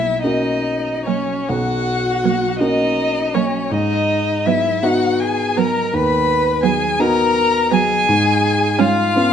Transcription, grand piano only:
Already playing: B1
0.23 A#3 C#4 F#4
1.49 B1
2.60 A#3 C#4 F#4
3.71 G#2
4.83 B3 D#4 F#4
5.93 D#2
6.99 B3 D#4 F#4
8.09 G#2
9.15 B3 C#4 F4

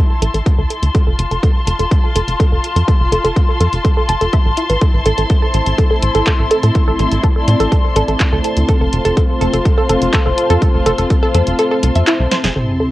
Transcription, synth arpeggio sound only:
0.22 A4
0.34 A4
0.58 A4
0.70 A4
0.95 A4
1.07 A4
1.31 A4
1.43 A4
1.67 A4
1.79 A4
2.04 A4
2.16 A4
2.40 A4
2.52 A4
2.76 A4
2.88 A4
3.12 A4
3.25 A4
3.49 A4
3.61 A4
3.85 A4
3.97 A4
4.09 A5
4.21 A4
4.33 E5
4.57 E4
4.70 B4
4.82 A4
5.06 A4
5.18 A4
5.42 A4
5.54 A4
5.78 A4
5.91 A4
6.15 A4
6.27 A4
6.51 A4
6.63 A4
6.88 A4
7.00 A4
7.24 A4
7.36 A4
7.60 A4
7.72 A4
7.96 A4
8.08 A4
8.33 A4
8.45 A4
8.69 A4
8.81 A4
9.05 A4
9.17 A4
9.41 A4
9.53 A4
9.78 A4
9.90 A4
10.14 A4
10.26 A4
10.50 A4
10.62 A4
10.86 A4
10.99 A4
11.23 A4
11.35 A4
11.59 A4
11.71 A4
11.96 E5
12.07 E4
12.32 C5
12.44 G#4
12.56 A4
12.80 A4

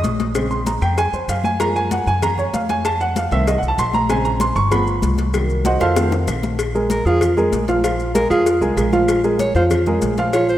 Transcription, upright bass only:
0.04 A#1
0.81 F2
1.13 F2
1.28 F#2
2.06 F#2
2.53 F2
3.31 C2
3.62 C2
3.78 A#1
4.56 G1
5.02 C2
5.80 F2
6.27 A#1
7.05 F2
7.52 A#1
8.30 F2
8.61 C2
8.77 A#1
9.54 F2
10.01 A#1

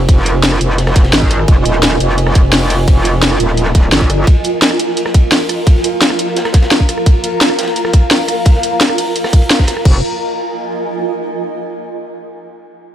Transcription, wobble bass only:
Already playing: F1
0.61 F1
1.13 G#1
1.48 F1
1.66 D#1
2.00 F1
2.53 F1
3.40 D#1
3.92 G1
9.85 F1

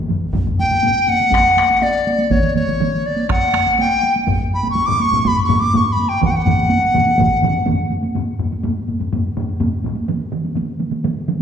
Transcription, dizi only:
0.59 G5
1.09 F#5
1.82 D5
2.31 C#5
2.56 C#5
3.06 D5
3.30 F#5
3.80 G5
4.54 B5
4.70 C#6
4.86 D6
5.02 C#6
5.28 B5
5.44 C#6
5.60 D6
5.77 C#6
5.92 B5
6.09 G5
6.25 F#5
6.31 G5
6.36 F#5

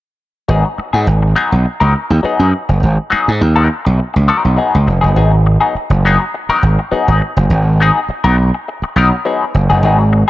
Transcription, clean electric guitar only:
0.48 F#3 B3 D#4 G#4
0.65 muted clean electric guitar stroke
0.78 muted clean electric guitar stroke
0.93 F#3 B3 D#4 G#4
1.07 muted clean electric guitar stroke
1.23 muted clean electric guitar stroke
1.36 F#3 B3 D#4 G#4
1.51 muted clean electric guitar stroke
1.65 muted clean electric guitar stroke
1.80 F#3 B3 D#4 A#4
1.95 muted clean electric guitar stroke
2.11 muted clean electric guitar stroke
2.23 F#3 B3 D#4 G#4
2.53 muted clean electric guitar stroke
2.69 muted clean electric guitar stroke
3.10 F#3 B3 D#4 G#4
3.40 muted clean electric guitar stroke
3.56 F#3 B3 D#4 A#4
3.69 muted clean electric guitar stroke
3.85 muted clean electric guitar stroke
3.99 muted clean electric guitar stroke
4.14 muted clean electric guitar stroke
4.28 F#3 B3 D#4 A#4
4.45 muted clean electric guitar stroke
4.57 F#3 B3 D#4 G#4
4.87 muted clean electric guitar stroke
5.01 F#3 B3 D#4 G#4
5.16 F#3 B3 D#4 G#4
5.33 muted clean electric guitar stroke
5.46 muted clean electric guitar stroke
5.61 F#3 B3 D#4 G#4
5.76 muted clean electric guitar stroke
5.91 muted clean electric guitar stroke
6.05 F#3 B3 D#4 G#4
6.21 muted clean electric guitar stroke
6.34 muted clean electric guitar stroke
6.50 F#3 B3 D#4 A#4
6.64 muted clean electric guitar stroke
6.79 muted clean electric guitar stroke
6.92 F#3 B3 D#4 G#4
7.21 muted clean electric guitar stroke
7.38 muted clean electric guitar stroke
7.80 F#3 B3 D#4 G#4
8.10 muted clean electric guitar stroke
8.24 F#3 B3 D#4 A#4
8.37 muted clean electric guitar stroke
8.54 muted clean electric guitar stroke
8.68 muted clean electric guitar stroke
8.84 muted clean electric guitar stroke
8.96 F#3 B3 D#4 A#4
9.12 muted clean electric guitar stroke
9.25 F#3 B3 D#4 G#4
9.55 muted clean electric guitar stroke
9.70 F#3 B3 D#4 G#4
9.84 F#3 B3 D#4 G#4
9.99 muted clean electric guitar stroke
10.13 muted clean electric guitar stroke

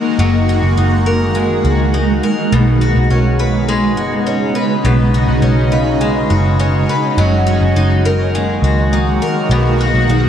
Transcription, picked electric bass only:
0.18 F#1
0.62 F#1
0.77 F#1
1.64 C#2
2.52 B1
2.95 B1
3.09 B1
3.97 F#1
4.84 B1
5.27 B1
5.42 B1
6.30 F#1
7.17 F#1
7.60 F#1
7.74 F#1
8.62 C#2
9.49 B1
9.93 B1
10.08 B1

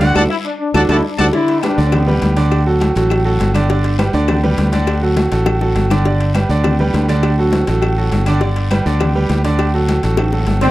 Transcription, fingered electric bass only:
Already playing: D2
0.15 D2
0.74 D2
0.89 D2
1.19 D2
1.78 D2
2.22 D2
2.96 A1
3.40 G1
4.14 D2
4.58 D2
5.32 A1
5.76 G1
6.49 D2
6.94 D2
7.68 A1
8.12 G1
8.86 D2
9.30 D2
10.04 A1
10.47 G1

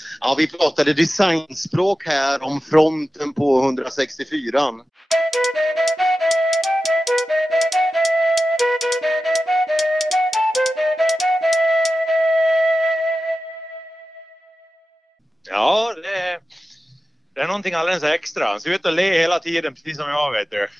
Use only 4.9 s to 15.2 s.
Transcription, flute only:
5.11 E5
5.33 B4
5.55 D#5
5.76 E5
5.98 F#5
6.20 E5
6.63 G5
6.85 E5
7.07 B4
7.29 D#5
7.51 E5
7.73 F#5
7.94 E5
8.59 B4
8.82 B4
9.02 D#5
9.24 E5
9.47 F#5
9.68 D#5
10.12 F#5
10.33 A5
10.55 C5
10.76 D#5
10.98 E5
11.20 F#5
11.42 E5
12.07 E5

